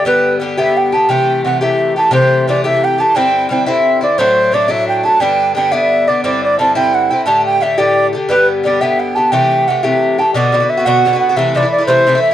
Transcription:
X:1
M:6/8
L:1/16
Q:3/8=117
K:Ador
V:1 name="Flute"
B4 z2 e2 g2 a2 | g4 f2 e4 a2 | c4 d2 e2 g2 a2 | g4 g2 e4 d2 |
c4 d2 e2 g2 a2 | g4 g2 e4 d2 | d2 d2 a2 g2 f2 g2 | a2 g2 e2 d6 |
B2 z2 d2 e2 g2 a2 | g4 f2 e4 a2 | d4 e2 f4 f2 | e2 d2 d2 c4 e2 |]
V:2 name="Bouzouki"
[G,,D,B,G]4 [G,,D,B,G]2 [G,,D,B,G]4 [D,B,G]2 | [C,E,A,G]4 [C,E,A,G]2 [C,E,A,G]4 [E,A,G]2 | [C,E,A,G]4 [C,E,A,G]2 [C,E,A,G]4 [E,A,G]2 | [G,,D,CE]4 [G,,D,CE]2 [G,,D,CE]4 [D,CE]2 |
[A,,F,A,D]4 [A,,F,A,D]2 [A,,F,A,D]4 [F,A,D]2 | [G,,D,B,D]4 [G,,D,B,D]2 [G,,D,B,D]4 [D,B,D]2 | [G,,D,CE]4 [G,,D,CE]2 [G,,D,CE]4 [D,CE]2 | [A,,D,A,G]4 [A,,D,A,G]2 [A,,D,A,G]4 [D,A,G]2 |
[G,,D,B,G]4 [G,,D,B,G]2 [G,,D,B,G]4 [D,B,G]2 | [C,E,A,G]4 [C,E,A,G]2 [C,E,A,G]4 [E,A,G]2 | [B,,D,B,F]2 [B,,D,B,F] [D,B,F]2 [D,B,F] [B,,D,B,F]2 [B,,D,B,F] [D,B,F]2 [D,B,F] | [C,E,A,E]2 [C,E,A,E] [E,A,E]2 [E,A,E] [C,E,A,E]2 [C,E,A,E] [E,A,E]2 z |]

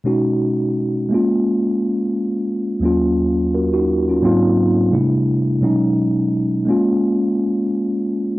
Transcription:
X:1
M:4/4
L:1/16
Q:"Swing 16ths" 1/4=86
K:Bbphr
V:1 name="Tine electric piano"
z16 | z4 [GB] [EG]2 [DF]2 z6 z | z16 |]
V:2 name="Tine electric piano"
[=B,,^G,^C^D^F]6 [A,_B,_D=F]8- [A,B,DF]2 | [E,,G,B,DF]8 [A,,G,B,=CEF]4 [=C,=G,=A,=D=E]4 | [=B,,^F,^G,^C^D]6 [A,_B,_D=F]8- [A,B,DF]2 |]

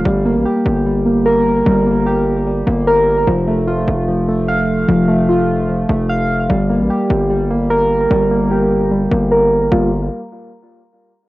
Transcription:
X:1
M:4/4
L:1/16
Q:1/4=149
K:Gm
V:1 name="Synth keys"
G,2 B,2 G4 G,2 B,2 B4 | G,2 B,2 G4 G,2 B,2 B4 | F,2 A,2 F4 F,2 A,2 f4 | F,2 A,2 F4 F,2 A,2 f4 |
G,2 B,2 G4 G,2 B,2 B4 | G,2 B,2 G4 G,2 B,2 B4 | [G,B,F]2 z12 z2 |]
V:2 name="808-style bass" clef=bass
G,,,3 A,,, z2 G,,,8- G,,,2 | G,,,8- G,,,2 G,,,6 | F,,,6 F,,,8- F,,,2 | F,,,8- F,,,2 F,,,6 |
G,,,3 A,,, z2 G,,,8- G,,,2 | G,,,8- G,,,2 G,,,6 | G,,,4 z12 |]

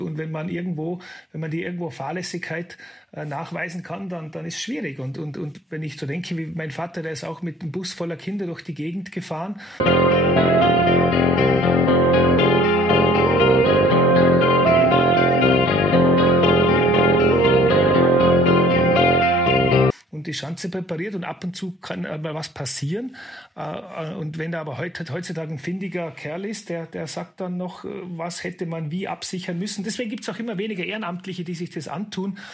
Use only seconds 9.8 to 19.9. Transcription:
X:1
M:4/4
L:1/16
Q:1/4=119
K:Fm
V:1 name="Soft synth lead"
c4 =e2 f4 z6 | c4 A4 A3 B3 c2 | c4 c2 =e2 f6 z2 | c4 A2 A4- A B3 c2 |
c4 c4 f6 z2 |]
V:2 name="Clean electric guitar"
[F,,A,CF]2 C2 A,2 F2 C2 A,2 C2 F,,2 | F,,2 A,2 F2 C2 F2 C2 F2 A,2 | F,,2 A,2 F2 C2 F2 C2 F2 A,2 | F,,2 A,2 F2 C2 F2 C2 F2 A,2 |
F,,2 A,2 F2 C2 F2 C2 F2 C,2 |]
V:3 name="Tuba" clef=bass
F,,,2 F,,,2 F,,,2 =E,,,2 F,,,2 F,,,2 C,,2 F,,,2 | F,,,2 F,,,2 F,,,2 z2 F,,,2 F,,,2 C,,2 G,,,2 | F,,,2 F,,,2 F,,,2 =E,,,2 F,,,2 F,,,2 C,,2 G,,,2 | F,,,2 F,,,2 F,,,2 =E,,,2 F,,,2 F,,,2 C,,2 G,,,2 |
F,,,2 F,,,2 F,,,2 =E,,,2 F,,,2 z2 C,,2 C,,2 |]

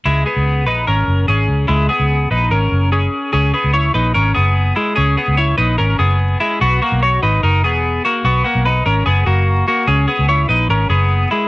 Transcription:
X:1
M:4/4
L:1/16
Q:1/4=147
K:C#dor
V:1 name="Clean electric guitar"
[G,E]2 [B,G]4 [DB]2 [CA]4 [CG]4 | [G,E]2 [B,G]4 [DB]2 [CA]4 [CG]4 | [CG]2 [B,G]2 [Ec]2 [DB]2 [CA]2 [B,G]4 [G,E]2 | [CG]2 [B,G]2 [Ec]2 [DB]2 [CA]2 [B,G]4 [G,E]2 |
[B,F]2 [A,F]2 [Fc]2 [DB]2 [DA]2 [B,G]4 [A,F]2 | [B,F]2 [A,F]2 [DB]2 [CA]2 [B,G]2 [A,F]4 [A,F]2 | [CG]2 [B,G]2 [Ec]2 [DB]2 [CA]2 [B,G]4 [G,E]2 |]
V:2 name="Fingered electric bass" clef=bass
C,,2 z C,,3 A,,,2 G,,,2 F,,,2 G,,,2 C,,2 | C,,2 z C,,3 A,,,2 G,,,2 F,,,4 z2 | C,,2 z C,,3 A,,,2 G,,,2 F,,,4 z2 | C,,2 z C,,3 A,,,2 G,,,2 F,,,4 z2 |
B,,,2 z B,,,3 G,,,2 F,,,2 E,,,4 z2 | B,,,2 z B,,,3 G,,,2 F,,,2 F,,,4 z2 | C,,2 z C,,3 A,,,2 G,,,2 F,,,4 z2 |]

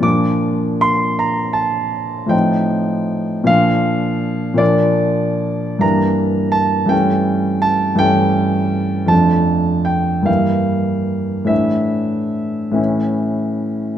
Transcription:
X:1
M:12/8
L:1/8
Q:3/8=52
K:Bb
V:1 name="Grand piano"
d'2 c' b a2 g3 f3 | [K:Aphr] d3 b2 a g2 a g3 | a2 g f3 e3 z3 |]
V:2 name="Grand piano" clef=bass
[B,,F,B,D]6 [A,,F,CE]3 [B,,F,D]3 | [K:Aphr] [B,,F,B,D]3 [G,,E,B,D]3 [G,,E,A,^C]3 [G,,E,A,C]3 | [F,,F,A,D]3 [G,,E,B,E]3 [A,,E,DE]3 [A,,E,^CE]3 |]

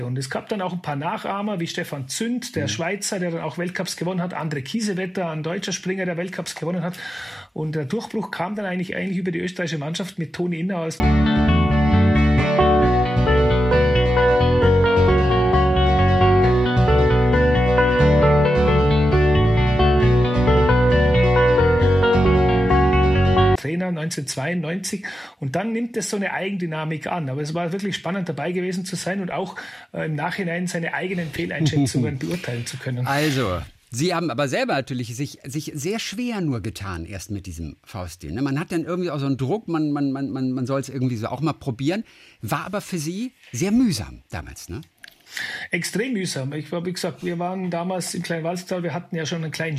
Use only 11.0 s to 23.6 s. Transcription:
X:1
M:4/4
L:1/16
Q:1/4=134
K:Bm
V:1 name="Tine electric piano"
z12 z2 F2- | F2 z2 A4 B4 B4 | ^A2 A2 F2 F2 F6 F2- | F2 z2 A4 B4 B4 |
A2 B2 A4 F6 F2- | F2 z2 A2 B6 B2 ^A2- | ^A2 A2 F4 F6 F2 |]
V:2 name="Twelve-string acoustic guitar"
[F,A,DF]3 [A,DF]3 [F,A,DF]4 [F,A,DF]2 [D,F,A,DF]4 | [F,B,DF]3 [B,,F,B,DF]2 [B,DF]3 [F,B,DF]3 [B,DF]2 [B,DF]3 | [F,^A,CF]3 [F,,C,F,A,CF]2 [F,A,CF]3 [F,A,CF]3 [F,A,CF]2 [F,A,CF]3 | [F,B,DF]3 [B,,F,B,DF]2 [B,DF]3 [F,B,DF]3 [B,DF]2 [B,DF] [D,F,A,DF]2- |
[D,F,A,DF]3 [D,F,A,DF]2 [A,DF]3 [F,A,DF]3 [A,DF]2 [A,DF]3 | [F,B,DF]3 [B,,F,B,DF]2 [B,DF]3 [F,B,DF]3 [B,DF]2 [B,DF]3 | [F,^A,CF]3 [F,,C,F,A,CF]2 [F,A,CF]3 [F,A,CF]3 [F,A,CF]2 [F,A,CF]3 |]
V:3 name="Clean electric guitar"
D,2 A,2 F2 D2 A,2 F2 D2 A,2 | B,,2 B,2 D2 B,2 D2 F2 D2 B,2 | F,,2 ^A,2 C2 A,2 C2 F2 C2 A,2 | B,,2 B,2 D2 B,2 D2 F2 D2 D,2 |
D,2 A,2 D2 A,2 D2 F2 D2 A,2 | B,,2 B,2 D2 B,2 D2 F2 D2 B,2 | F,,2 ^A,2 C2 A,2 C2 F2 C2 A,2 |]
V:4 name="Fingered electric bass" clef=bass
D,,2 z D,, E,,2 D,,2 F,,2 D,,2 D,2 D,,2 | B,,,2 z B,,, C,,2 B,,,2 D,,2 B,,,4 E,,,2 | F,,,2 z F,,, C,,2 ^A,,,2 C,,2 C,,2 F,,,2 G,,,2 | B,,,2 z B,,, C,,2 B,,,2 D,,2 B,,,4 D,,2 |
D,,2 z D,, C,,2 D,,2 D,,2 A,,,2 B,,,2 C,,2 | B,,,2 z B,,, C,,2 B,,,2 D,,2 B,,,4 E,,,2 | F,,,2 z F,,, C,,2 ^A,,,2 C,,2 C,,2 F,,,2 G,,,2 |]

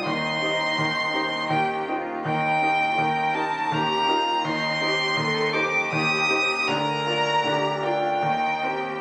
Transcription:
X:1
M:3/4
L:1/8
Q:1/4=81
K:Cdor
V:1 name="Violin"
c'4 g z | g3 a b2 | c'3 d' e'2 | b3 g3 |]
V:2 name="Cello"
E4 G F | E2 B2 G F | E G A G3 | B2 G F E G |]
V:3 name="Grand piano"
[E,,E,] [EGc] [E,,E,] [EGc] [E,,E,] [EGc] | [E,,E,] [EGB] [E,,E,] [EGB] [E,,E,] [EGB] | [E,,E,] [EGc] [E,,E,] [EGc] [E,,E,] [EGc] | [D,,D,] [FBd] [D,,D,] [FBd] [E,,E,] [CBc] |]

